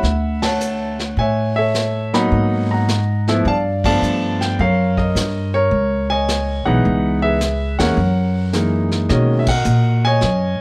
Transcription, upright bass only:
0.03 1.13 D2 medium
1.17 2.27 A2 medium
2.32 3.42 G#2 medium
3.45 3.98 G2 medium
4.02 4.55 G2 medium
4.59 5.12 F#2 medium
5.15 5.68 G2 medium
5.71 6.62 C#2 medium
6.67 6.84 B1 medium
6.85 7.76 C#2 medium
7.79 7.96 E2 medium
7.97 9.06 F#2 medium
9.10 9.64 B2 medium
9.65 10.20 A#2 medium
10.22 10.58 F#2 medium

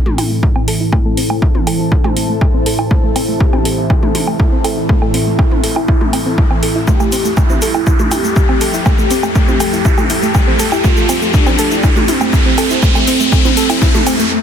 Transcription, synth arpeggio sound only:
0.06 0.13 A3 loud
0.18 0.21 E4 medium
0.31 0.36 A3 medium
0.56 0.60 C4 loud
0.68 0.75 A4 loud
0.80 0.88 E4 medium
0.93 0.98 A3 loud
1.05 1.13 A3 loud
1.17 1.20 C4 medium
1.30 1.35 A3 medium
1.55 1.58 C4 loud
1.67 1.75 A4 loud
1.80 1.87 E4 medium
1.92 1.97 E4 loud
2.04 2.12 A3 loud
2.17 2.20 E4 medium
2.29 2.34 A3 medium
2.54 2.59 C4 loud
2.66 2.74 A4 loud
2.79 2.86 E4 medium
2.91 2.96 A3 loud
3.04 3.11 A3 loud
3.16 3.19 C4 loud
3.28 3.33 A3 medium
3.53 3.56 C4 loud
3.65 3.73 A4 loud
3.78 3.85 E4 medium
3.90 3.95 E4 loud
4.03 4.10 A3 loud
4.15 4.18 E4 medium
4.28 4.32 A3 medium
4.52 4.57 C4 loud
4.64 4.72 A4 loud
4.77 4.84 E4 medium
4.89 4.94 A3 loud
5.02 5.09 A3 loud
5.14 5.17 C4 loud
5.27 5.32 A3 medium
5.51 5.54 C4 loud
5.64 5.71 A4 loud
5.76 5.84 E4 medium
5.88 5.93 E4 loud
6.01 6.08 A3 loud
6.13 6.18 C4 medium
6.26 6.33 C4 medium
6.38 6.46 A3 medium
6.51 6.56 C4 medium
6.63 6.68 A4 medium
6.75 6.78 E4 medium
6.88 6.93 A3 loud
7.00 7.08 A3 loud
7.12 7.15 C4 loud
7.25 7.30 A3 medium
7.50 7.53 C4 loud
7.62 7.70 A4 loud
7.75 7.82 E4 medium
7.87 7.92 E4 loud
7.99 8.07 A3 loud
8.12 8.15 E4 medium
8.24 8.29 A3 medium
8.49 8.54 C4 loud
8.61 8.69 A4 loud
8.74 8.81 E4 medium
8.86 8.91 A3 medium
8.99 9.06 A3 loud
9.11 9.14 C4 loud
9.23 9.28 A3 medium
9.48 9.51 C4 loud
9.60 9.68 A4 medium
9.73 9.80 E4 medium
9.85 9.90 E4 loud
9.98 10.05 A3 loud
10.10 10.13 E4 medium
10.23 10.27 A3 medium
10.47 10.52 C4 loud
10.60 10.67 A4 loud
10.72 10.79 E4 medium
10.84 10.89 A3 loud
10.97 11.04 A3 loud
11.09 11.12 C4 loud
11.22 11.27 A3 medium
11.47 11.49 C4 loud
11.59 11.66 A4 loud
11.71 11.79 E4 medium
11.83 11.89 E4 loud
11.96 12.03 A3 loud
12.08 12.11 E4 medium
12.21 12.26 A3 medium
12.46 12.51 C4 loud
12.58 12.65 A4 loud
12.70 12.78 E4 medium
12.83 12.88 A3 loud
12.95 13.03 A3 loud
13.07 13.10 C4 loud
13.20 13.25 A3 medium
13.45 13.48 C4 loud
13.57 13.65 A4 loud
13.70 13.77 E4 medium
13.82 13.87 E4 loud
13.94 14.02 A3 loud
14.07 14.12 C4 medium
14.19 14.27 A3 medium

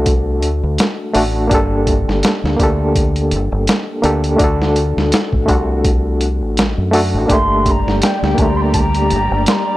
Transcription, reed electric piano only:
0.00 1.13 A3 medium
0.00 1.15 D4 medium
0.00 1.16 F#4 medium
0.00 1.17 A4 medium
1.13 1.46 A3 medium
1.13 1.47 D4 medium
1.13 1.48 F#4 medium
1.13 1.48 A4 medium
1.47 2.54 A#3 medium
1.47 2.55 D4 medium
1.52 2.56 G4 medium
1.52 2.57 A4 loud
2.56 3.99 A#3 medium
2.56 4.00 D4 medium
2.61 4.01 G4 medium
2.61 4.02 A4 medium
4.02 4.35 A#3 medium
4.02 4.36 D4 medium
4.02 4.37 G4 medium
4.02 4.37 A4 medium
4.36 5.43 A3 medium
4.36 5.44 D4 medium
4.41 5.45 F#4 medium
4.41 5.47 A4 loud
5.46 6.88 A3 medium
5.46 6.89 D4 medium
5.51 6.90 F#4 medium
5.51 6.92 A4 medium
6.91 7.25 A3 medium
6.91 7.25 D4 medium
6.91 7.26 F#4 medium
6.91 7.26 A4 loud
7.26 8.32 A#3 medium
7.26 8.34 D4 medium
7.31 8.36 A3 medium
7.31 8.35 G4 medium
8.34 9.77 A#3 medium
8.34 9.77 D4 medium
8.39 9.77 A3 medium
8.39 9.77 G4 medium

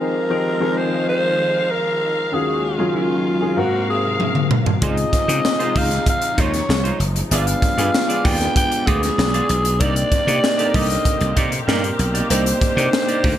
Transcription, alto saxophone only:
0.00 0.79 A#4 loud
0.78 1.08 C5 loud
1.09 1.72 C5 loud
1.71 2.35 A#4 loud
2.33 2.66 G#4 medium
2.65 2.95 F4 medium
2.96 3.60 F4 medium
3.58 3.89 F#4 loud
3.90 4.47 G#4 medium
4.83 5.79 D#5 loud
5.78 6.08 F5 loud
6.09 6.42 F5 loud
6.40 7.01 C#5 medium
7.32 8.27 F5 loud
8.25 8.56 G5 loud
8.57 8.89 G5 loud
8.87 9.82 G#4 loud
9.81 10.76 D5 loud
10.74 11.41 D#5 loud
11.68 12.26 A#4 medium
12.31 13.38 C5 loud

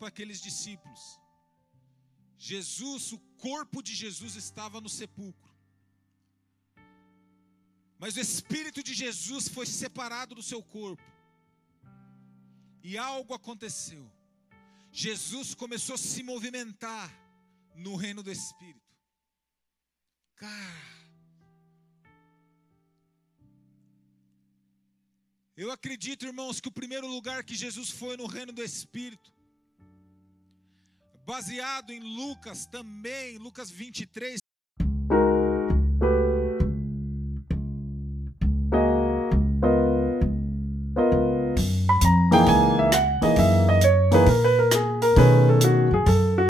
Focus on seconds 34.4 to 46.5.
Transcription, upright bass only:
34.80 35.55 C#2 medium
35.70 36.45 C#2 medium
36.60 37.35 C#2 medium
37.51 38.26 C#2 medium
38.41 39.16 C#2 medium
39.31 40.06 C#2 medium
40.21 40.96 C#2 medium
41.12 41.54 C#2 medium
41.57 41.99 F#2 medium
42.01 42.44 F2 medium
42.47 43.18 C#2 medium
43.22 muted upright bass stroke soft
43.36 44.23 F#2 medium
44.26 45.13 A#2 medium
45.16 45.88 B2 medium
45.91 46.05 F#2 medium
46.06 46.49 F#2 medium

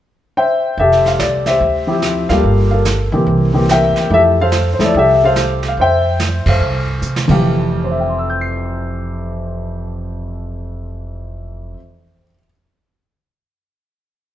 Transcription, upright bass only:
0.78 1.16 F1 medium
1.19 1.58 C2 medium
1.60 2.25 D2 medium
2.29 2.43 D2 medium
2.43 3.08 G1 medium
3.12 3.26 B1 medium
3.26 3.92 C2 medium
3.96 muted upright bass stroke soft
4.10 4.75 F2 medium
4.79 muted upright bass stroke soft
4.94 5.73 C2 medium
5.77 6.42 F2 medium
6.46 6.59 F#2 medium
6.60 6.99 C2 medium
7.02 7.27 C3 medium
7.29 11.73 F1 medium

